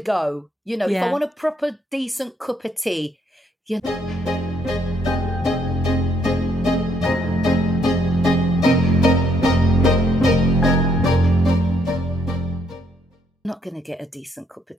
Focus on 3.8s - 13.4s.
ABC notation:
X:1
M:3/4
L:1/8
Q:1/4=75
K:Fm
V:1 name="Grand piano"
z3 [gg']3- | [gg']2 [bb']4- | [bb']2 z3 [aa']- | [aa']4- [aa'] z |]
V:2 name="Violin section"
e e e e e e | e e e e e e | e e e e e e | =d d d d d d |]
V:3 name="Violin section"
A A A A A A | A A A A A A | B B B B B B | B B B B B B |]
V:4 name="Viola section"
C C C C C C | C C C C C C | C C C C C C | C C C C C C |]
V:5 name="Cello section" clef=bass
F,,2 F,,2 F,,2 | F,,2 F,,2 F,,2 | F,,2 F,,2 F,,2 | F,,2 F,,2 F,,2 |]
V:6 name="Double bass section" clef=bass
F,,,2 F,,,2 F,,,2 | F,,,2 F,,,2 F,,,2 | F,,,2 F,,,2 F,,,2 | F,,,2 F,,,2 F,,,2 |]